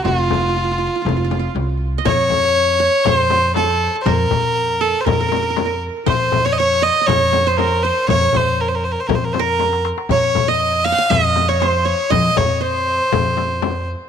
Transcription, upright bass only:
\new Staff \with { instrumentName = "Upright bass" } { \clef bass \time 4/4 \tempo 4 = 120 f,,2 f,,4 c,4 | f,2 f,2 | f,8 f,4. f,2 | f,2 f,2 |
f,8 f,4. f,2 | f,2 f,2 | f,8 f,4. f,2 | }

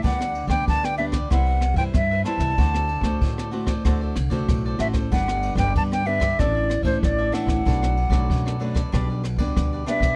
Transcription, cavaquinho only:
\new Staff \with { instrumentName = "Cavaquinho" } { \time 4/4 \key g \major \tempo 4 = 94 <d' g' b' d''>16 <g' b' d''>8 <g' b' d''>8 <g' b' d''>16 <d' g' b' d''>16 <g' b' d''>16 <e' b' c'' e''>16 <b' c'' e''>16 r16 <b' c'' e''>8 <b' c'' e''>16 <e' b' c'' e''>16 <b' c'' e''>16 | <fis' a' c'' d''>16 <a' c'' d''>8 <a' c'' d''>8 <a' c'' d''>16 <fis' a' c'' d''>16 <a' c'' d''>16 <fis' a' c'' d''>16 <a' c'' d''>16 r16 <a' c'' d''>8 <a' c'' d''>16 <fis' a' c'' d''>16 <a' c'' d''>16 | <d' g' b' d''>16 <g' b' d''>8 <g' b' d''>8 <g' b' d''>16 <d' g' b' d''>16 <g' b' d''>16 <d' a' d'' e''>16 <a' d'' e''>16 r16 <a' d'' e''>8 <a' d'' e''>16 <d' a' d'' e''>16 <a' d'' e''>16 | <d' a' b' d''>16 <a' b' d''>8 <a' b' d''>8 <a' b' d''>16 <d' a' b' d''>16 <a' b' d''>16 <d' g' b' d''>16 <g' b' d''>16 r16 <g' b' d''>8 <g' b' d''>16 <d' g' b' d''>16 <g' b' d''>16 | }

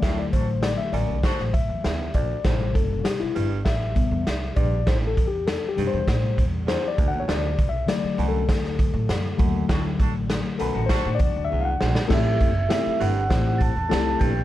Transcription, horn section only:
\new Staff \with { instrumentName = "Horn section" } { \time 4/4 \key a \dorian \tempo 4 = 100 <d' fis' a'>16 r16 <d' fis' a'>16 r4 r16 <d' fis' a'>8 r4. | r1 | r1 | r1 |
<d' fis' a'>16 r16 <d' fis' a'>16 r4 r16 <d' fis' a'>8 r4. | r1 | }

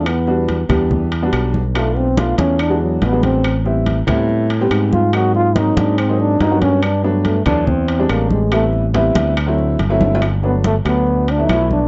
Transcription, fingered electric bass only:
\new Staff \with { instrumentName = "Fingered electric bass" } { \clef bass \time 4/4 \key g \major \tempo 4 = 142 e,4. e,4. b,,4~ | b,,4. e,4. a,,4~ | a,,4. a,4. aes,4~ | aes,4. aes,4. g,4~ |
g,4. e,4. a,,4~ | a,,4. d,4. g,,4~ | g,,4. d,4. b,,4 | }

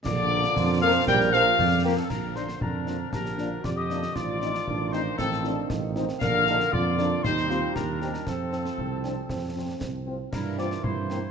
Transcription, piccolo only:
\new Staff \with { instrumentName = "Piccolo" } { \time 2/4 \key bes \major \tempo 4 = 117 d'''4. f'''8 | g'''8 f'''4 g''16 a''16 | bes''8 c'''8 bes''4 | bes''4 d'''16 ees'''8. |
d'''4. c'''8 | a''4 r4 | f'''4 d'''4 | c'''4 bes''4 |
a''2~ | a''4 r4 | bes''8 d'''8 c'''4 | }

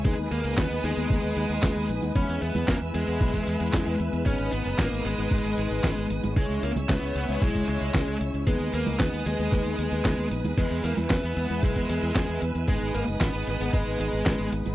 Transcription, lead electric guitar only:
\new Staff \with { instrumentName = "Lead electric guitar" } { \time 4/4 \key gis \minor \tempo 4 = 114 <gis gis'>8 <ais ais'>8 <b b'>8 <gis gis'>2 r8 | <cis' cis''>8 <b b'>8 <ais ais'>8 <gis gis'>2 r8 | <cis' cis''>8 <b b'>8 <ais ais'>8 <gis gis'>2 r8 | <gis gis'>8 <ais ais'>8 <b b'>4 <gis gis'>8 <gis gis'>4 r8 |
<gis gis'>8 <ais ais'>8 <b b'>8 <gis gis'>2 r8 | <gis gis'>8 <ais ais'>8 <b b'>4 <gis gis'>8 <gis gis'>4 r8 | <gis gis'>8 <ais ais'>8 <b b'>4 <gis gis'>8 <gis gis'>4 r8 | }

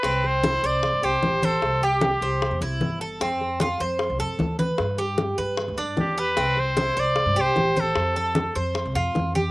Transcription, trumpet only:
\new Staff \with { instrumentName = "Trumpet" } { \time 4/4 \key c \major \tempo 4 = 151 b'8 c''4 d''4 c''4 a'8~ | a'8 g'2 r4. | r1 | r2. g'8 b'8~ |
b'8 c''4 d''4 c''4 a'8~ | a'4. r2 r8 | }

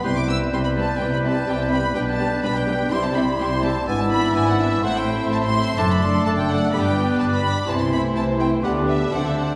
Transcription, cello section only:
\new Staff \with { instrumentName = "Cello section" } { \clef bass \time 4/4 \key g \major \tempo 4 = 126 c4 c4 c4 c4 | b,4 b,4 c4 c4 | gis,4 gis,4 a,4 a,4 | fis,4 fis,4 g,4 g,4 |
c4 c4 d4 d4 | }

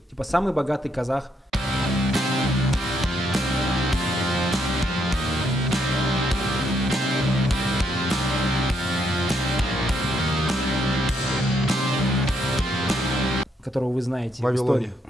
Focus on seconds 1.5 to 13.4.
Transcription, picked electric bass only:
\new Staff \with { instrumentName = "Picked electric bass" } { \clef bass \time 4/4 \key f \major \tempo 4 = 101 c,8 c,8 c8 c,8 c,8 f,8 c,4 | f,4 c,8 f,8 ees,8 c,8 c,4 | c,8 c,8 c8 c,8 c,8 f,8 c,4 | f,4 c,8 bes,,8 c,8 ees,8 c,4 |
c,8 c,8 c8 c,8 c,8 f,8 c,4 | }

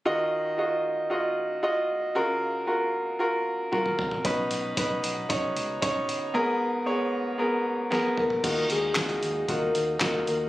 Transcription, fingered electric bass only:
\new Staff \with { instrumentName = "Fingered electric bass" } { \clef bass \time 4/4 \key ees \minor \tempo 4 = 114 r1 | r1 | b,,8 b,,8 b,,8 b,,8 b,,8 cis,8 b,,8 g,,8 | r1 |
ees,8 ees,8 ees,8 ees,8 ees,8 ees,8 ees,8 ees,8 | }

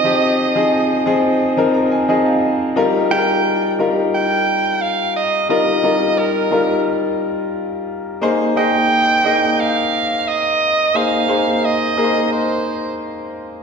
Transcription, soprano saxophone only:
\new Staff \with { instrumentName = "Soprano saxophone" } { \time 4/4 \key ees \major \tempo 4 = 88 ees''2. r4 | r8 g''4 r8 g''4 f''8 ees''8 | ees''4 bes'4 r2 | r8 g''4. f''4 ees''4 |
f''4 ees''4 c''4 r4 | }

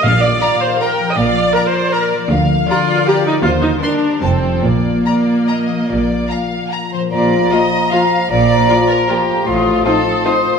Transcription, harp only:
\new Staff \with { instrumentName = "Harp" } { \time 3/4 \key bes \major \tempo 4 = 153 << { r2. | r2. | r2. | r2. |
r2. | r2. | <bes, bes f' d''>2.~ | <bes, bes f' d''>2. |
<a, c' f' ees''>2. | } \\ { <bes, bes bes'>8 bes8 f'8 bes'8 f'8 f8 | bes,8 bes8 f'8 bes'4 f8 | d8 bes8 f'8 bes'8 f'8 d'8 | ees8 g8 g'4 f8 <f' ees''>8 |
bes,8 bes8 f'8 d''8 f'8 f8 | bes,8 bes8 f'8 d''4 f8~ | f2.~ | f2.~ |
f2. | } >> }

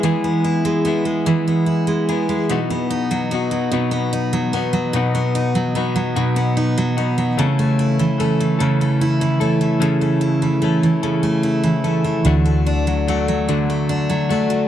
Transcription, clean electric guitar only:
\new Staff \with { instrumentName = "Clean electric guitar" } { \time 6/8 \key a \lydian \tempo 4. = 49 <e b e' gis'>4 <e b e' gis'>8 <e b e' gis'>4 <b e' gis'>8 | <b, fis b dis' fis'>4 <fis b dis' fis'>8 <b, fis b dis' fis'>4 <b dis' fis'>8 | <b, fis b dis' fis'>4 <fis b dis' fis'>8 <b, fis b dis' fis'>4 <b dis' fis'>8 | <cis e a cis' a'>4 <e a cis' a'>8 <cis e a cis' a'>4 <a cis' a'>8 |
<cis e a cis' a'>4 <e a cis' a'>8 <cis e a cis' a'>4 <a cis' a'>8 | <d fis a d' fis'>4 <fis a d' fis'>8 <d fis a d' fis'>4 <a d' fis'>8 | }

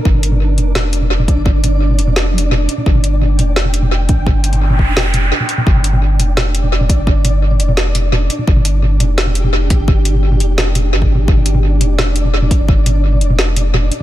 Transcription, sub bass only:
\new Staff \with { instrumentName = "Sub bass" } { \clef bass \time 4/4 \key c \dorian \tempo 4 = 171 g,,4. f,,2 r16 g,,16~ | g,,4. f,,2 r8 | g,,4. f,,2 r16 g,,16~ | g,,4. f,,4. r4 |
g,,4. f,,2 r16 g,,16~ | g,,4. f,,2 r8 | g,,4. f,,2 r16 g,,16~ | g,,4. f,,4. g,,4 |
g,,4. f,,2 r16 g,,16~ | g,,4. f,,2 r8 | }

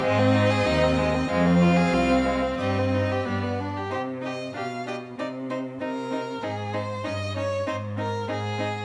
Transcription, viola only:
\new Staff \with { instrumentName = "Viola" } { \time 2/4 \key c \minor \tempo 4 = 96 c'2 | c'2~ | c'4 b8 r8 | ees'8 ees'8 d'8 d'8 |
c'8 c'8 c'8 c'8 | c'8 c'8 des'8 des'8 | c'8 c'8 c'8 c'8 | }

